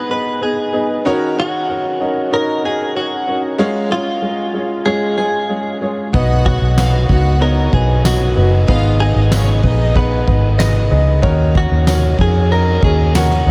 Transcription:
Already playing: G#2 B3 D#4 G#4 B4 D#5 F#5
0.09 B3 D#4 G#4 B4 D#5
0.41 B3 D#4 G#4 B4 D#5
0.73 B3 D#4 G#4 B4 D#5
1.05 D#3 C#4 D#4 F#4 A#4 C#5
1.36 C#4 D#4 F#4 A#4 C#5
1.68 C#4 D#4 F#4 A#4 C#5
2.00 C#4 D#4 F#4 A#4 D#5
2.31 C#4 D#4 F#4 A#4 D#5
2.63 C#4 D#4 F#4 G#4 A#4 C#5
2.95 C#4 D#4 F#4 A#4 D#5
3.27 C#4 D#4 F#4 A#4 C#5
3.58 G#3 C#4 F4 G#4 C#5
3.90 G#3 C#4 F4 G#4 C#5
4.22 G#3 C#4 F4 G#4 D#5
4.53 G#3 C#4 F4 G#4 C#5
4.85 G#3 C#4 F4 G#4 C#5
5.18 G#3 C#4 F4 G#4 C#5
5.49 G#3 C#4 F4 G#4 C#5
5.81 G#3 C#4 F4 G#4 C#5
6.13 B1 B2 B3 D#4 F#4 B4 D#5 F#5, kick, ride
6.44 B3 D#4 F#4 B4, kick
6.61 B1, ride
6.77 B3 D#4 F#4 B4 C#5 F5, snare, clap, ride, tambourine
7.08 C#2 B3 D#4 F#4 B4 D#5 F#5, kick, ride
7.26 ride
7.40 B3 D#4 F#4 A#4 C#5 D#5, ride
7.58 ride
7.72 B1 B3 D#4 F#4 G#4 B4 D#5, kick, ride
7.89 ride
8.03 B3 D#4 F#4 B4 D#5, snare, clap, tambourine
8.21 ride
8.36 F#1 B3 D#4 F#4 B4 D#5, ride
8.53 ride
8.68 G#1 G#2 B3 D#4 F4 G#4 B4 D#5 F5, kick, ride
9.00 D#4 G#4 D#5, ride
9.15 G#1, ride
9.31 B3 C#4 D#4 G#4 B4 C#5 D#5, snare, clap, tambourine
9.48 ride
9.63 A#1 B3 D#4 G#4 B4 D#5, kick, ride
9.80 ride
9.95 B3 D#4 G#4 B4 F#5, kick, ride
10.27 G#1 B3 D#4 G#4 B4 D#5, kick, ride
10.43 ride
10.59 B3 D#4 G#4 B4 D#5, snare, clap, ride, tambourine
10.91 C#2 B3 D#4 G#4 B4 D#5, ride
11.08 ride
11.22 D#2 D#3 C#4 D#4 F#4 A#4 C#5, kick, ride
11.39 ride
11.55 C#4 D#4 F#4 A#4 C#5, kick, ride
11.71 D#2, ride
11.86 C#4 D#4 F#4 A#4 C#5, snare, clap, ride, tambourine
12.04 ride
12.19 F2 C#4 D#4 F#4 G#4 A#4 D#5, kick, ride
12.35 ride
12.51 C#4 D#4 F#4 A#4 D#5, ride
12.67 ride
12.82 D#2 C#4 D#4 F#4 G#4 A#4 C#5, kick, ride
12.99 ride
13.15 C#4 D#4 F#4 A#4 C#5, snare, clap, ride, tambourine
13.30 snare, ride
13.46 D#2 C#4 D#4 F#4 A#4 D#5, ride

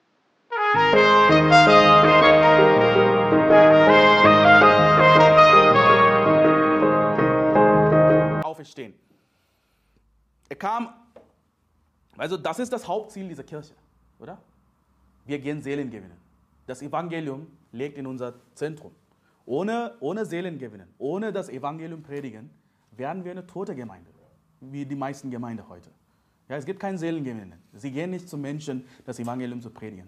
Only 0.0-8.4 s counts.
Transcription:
0.52 A#4
0.57 G#4 G#5
0.74 G#1 A#4 A#5
0.92 G#3 G#4 C5 C6
1.29 D#2 D#3 D#4 D#5 D#6
1.50 F5
1.66 G#3 G#4 C5 D#5 D#6
1.84 D#2
2.03 D#3 D#4 C5 D#5 C6
2.21 D#3 D#4 C#5 D#5 C#6
2.41 A#4 A#5
2.58 G3 G4 A#4
2.76 A#1 A#4 A#5
2.95 G3 G4 A#4
3.31 G#1 D#3 D#4 D#5
3.50 D#3 D#4 G#4 D#5 G#5
3.70 A#4 A#5
3.86 G#3 G#4 C5 C6
4.23 G#2 D#3 D#4 D#5 D#6
4.44 F5
4.61 G#3 G#4 C5 D#5 D#6
4.78 D#2
4.97 D#3 D#4 C5 D#5 C6
5.15 D#3 D#4 A#4 D#5 A#5
5.35 D#5 D#6
5.52 G3 G4 A#4
5.70 A#1 C#5 C#6
5.89 G3 G4 A#4
6.26 G#1 D#3 D#4 D#5
6.44 D#3 D#4 D#5
6.82 G#3 G#4 C5
7.18 C2 D#3 D#4 D#5
7.55 G#3 G#4 C5
7.73 D#2
7.92 D#3 D#4 D#5
8.10 D#3 D#4 D#5

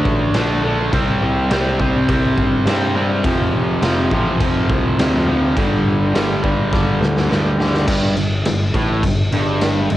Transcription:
Already playing: D3 A3 D4
0.05 A1, kick
0.34 A#1 D3 A3 D4, snare, crash
0.63 D3 A3 D4
0.92 C2 C3 G3 C4, kick, crash
1.22 C2
1.51 C2 C3 G3 C4, snare, crash
1.80 C2 C3 G3 C4, kick
2.09 C2 C3 G3 C4, kick, crash
2.37 G1, kick
2.66 G2 C3 G3 C4, snare, crash
2.95 C3 G3 C4
3.24 F1 F2 C3 F3, kick, crash
3.53 F1
3.82 F1 F2 C3 F3, snare, crash
4.11 A1 F2 C3 F3, kick
4.40 F1 F2 C3 F3, kick, crash
4.70 C2, kick
4.99 D2 F2 C3 F3, snare, crash
5.15 snare
5.27 F2 C3 F3
5.57 G1 G2 D3 G3, kick, crash
5.86 G1
6.14 G1 G2 D3 G3, snare, crash
6.44 G1 G2 D3 G3, kick
6.72 G1 G2 D3 G3, kick, snare
7.01 D2, snare
7.17 snare
7.30 D2 G2 D3 G3, snare
7.59 G2 D3 G3, snare
7.74 snare
7.88 G1 G2, kick, crash
8.17 G1 G2, crash
8.45 G1 G2, snare, crash
8.74 A1 A2, kick, snare, crash
9.03 G1 G2, kick, crash
9.32 G1 G2, crash
9.61 snare, crash
9.90 G1 G2, crash

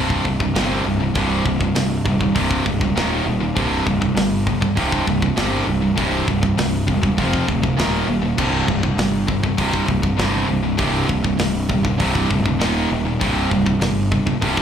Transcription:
Already playing: C1 C2 G2 C3
0.10 kick
0.25 C1 C2 G2, kick
0.40 C2 G2, kick
0.55 G1 C2 G2 C3, snare, open hi-hat
0.86 C1 C2 G2
1.00 C2 G2
1.15 C1 C2 G2 C3, kick, open hi-hat
1.46 C1 C2 G2, kick
1.61 C2 G2, kick
1.75 C1 C2 G2, snare, open hi-hat
2.06 D#1 C2 G2, kick
2.21 C2 G2, kick
2.35 C1 C2 G2 C3, kick, open hi-hat
2.51 kick
2.65 C#1 C2 G2, kick
2.81 C2 G2, kick
2.96 D#1 D#2 A#2 D#3, snare, open hi-hat
3.25 D#1 D#2 A#2
3.40 D#2 A#2
3.55 C1 C2 G2 C3, kick, open hi-hat
3.85 C1 C2 G2, kick
4.01 C2 G2, kick
4.16 G1 C2 G2, snare, open hi-hat
4.47 C2 G2, kick
4.61 C2 G2, kick
4.77 C1 C2 G2 C3, kick, open hi-hat
4.92 kick
5.07 C1 C2 G2, kick
5.22 C2 G2, kick
5.36 G1 C2 G2 C3, snare, open hi-hat
5.67 C1 C2 G2
5.81 C2 G2
5.95 C1 C2 G2 C3, kick, open hi-hat
6.27 C1 C2 G2, kick
6.42 C2 G2, kick
6.57 C1 C2 G2, snare, open hi-hat
6.87 E1 C2 G2, kick
7.02 C2 G2, kick
7.17 F1 F2 C3 F3, kick, open hi-hat
7.33 kick
7.48 D1 F2 C3, kick
7.62 F2 C3, kick
7.77 D#1 D#2 A#2 D#3, snare, open hi-hat
8.07 D#1 D#2 A#2
8.22 D#2 A#2
8.37 C1 C2 G2 C3, kick, crash
8.67 C1 C2 G2, kick
8.83 C2 G2, kick
8.98 G1 C2 G2, snare, open hi-hat
9.27 C2 G2, kick
9.44 C2 G2, kick
9.57 C1 C2 G2 C3, kick, open hi-hat
9.73 kick
9.88 C1 C2 G2, kick
10.02 C2 G2, kick
10.17 G1 C2 G2 C3, snare, open hi-hat
10.48 C1 C2 G2
10.63 C2 G2
10.77 C1 C2 G2 C3, kick, open hi-hat
11.07 C1 C2 G2, kick
11.24 C2 G2, kick
11.39 C1 C2 G2, snare, open hi-hat
11.69 D#1 C2 G2, kick
11.85 C2 G2, kick
12.00 C1 C2 G2 C3, kick, open hi-hat
12.15 kick
12.31 D1 C2 G2, kick
12.46 C2 G2, kick
12.59 D#1 D#2 A#2 D#3, snare, open hi-hat
12.91 D#1 D#2 A#2
13.05 D#2 A#2
13.19 C1 C2 G2 C3, kick, open hi-hat
13.51 C1 C2 G2, kick
13.66 C2 G2, kick
13.81 G1 C2 G2, snare, open hi-hat
14.12 C2 G2, kick
14.26 C2 G2, kick
14.42 C1 C2 G2 C3, kick, open hi-hat
14.57 kick

